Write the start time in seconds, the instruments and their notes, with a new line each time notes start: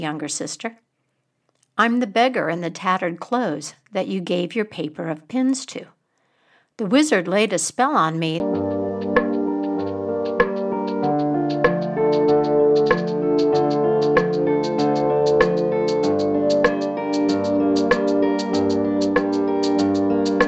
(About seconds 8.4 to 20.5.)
Already playing: steel-string acoustic guitar G2 G3 A#3 D4 A#4, ambient pad A#3 D4 G4 D5
8.53 steel-string acoustic guitar G2, shaker
8.71 shaker
8.84 steel-string acoustic guitar D4
9.01 shaker
9.15 steel-string acoustic guitar G3, cross-stick, shaker
9.33 shaker
9.47 steel-string acoustic guitar A#4
9.64 shaker
9.78 steel-string acoustic guitar G2, shaker
9.87 shaker
10.08 steel-string acoustic guitar A#3
10.26 shaker
10.40 steel-string acoustic guitar G3, cross-stick, shaker
10.56 shaker
10.72 steel-string acoustic guitar A#4
10.88 shaker
11.02 steel-string acoustic guitar D3, ambient pad A3 F4 D5, shaker
11.19 shaker
11.34 steel-string acoustic guitar F4
11.50 shaker
11.64 steel-string acoustic guitar F3, cross-stick, shaker
11.82 shaker
11.96 steel-string acoustic guitar A4
12.13 shaker
12.28 steel-string acoustic guitar D3, shaker
12.44 shaker
12.59 steel-string acoustic guitar D4
12.76 shaker
12.86 shaker
12.91 steel-string acoustic guitar F3, cross-stick, shaker
12.97 shaker
13.07 shaker
13.22 steel-string acoustic guitar A4
13.39 shaker
13.53 steel-string acoustic guitar D3, ambient pad C5, shaker
13.71 shaker
13.84 steel-string acoustic guitar F4
14.02 shaker
14.15 steel-string acoustic guitar F3, cross-stick, shaker
14.33 shaker
14.47 steel-string acoustic guitar A4
14.64 shaker
14.78 steel-string acoustic guitar D3, shaker
14.96 shaker
15.09 steel-string acoustic guitar D4
15.26 shaker
15.40 steel-string acoustic guitar F3, cross-stick, shaker
15.57 shaker
15.72 steel-string acoustic guitar A4
15.88 shaker
16.03 steel-string acoustic guitar G2, ambient pad A#3 D4 G4 D5, shaker
16.19 shaker
16.34 steel-string acoustic guitar D4
16.50 shaker
16.64 steel-string acoustic guitar G3, cross-stick, shaker
16.81 shaker
16.97 steel-string acoustic guitar A#4
17.13 shaker
17.29 steel-string acoustic guitar G2, shaker
17.44 shaker
17.60 steel-string acoustic guitar A#3
17.76 shaker
17.91 steel-string acoustic guitar G3, cross-stick, shaker
18.08 shaker
18.22 steel-string acoustic guitar A#4
18.39 shaker
18.53 steel-string acoustic guitar G2, shaker
18.70 shaker
18.84 steel-string acoustic guitar D4
19.01 shaker
19.16 steel-string acoustic guitar G3, cross-stick, shaker
19.33 shaker
19.47 steel-string acoustic guitar A#4
19.63 shaker
19.79 steel-string acoustic guitar G2, shaker
19.95 shaker
20.10 steel-string acoustic guitar A#3
20.26 shaker
20.41 steel-string acoustic guitar G3, cross-stick, shaker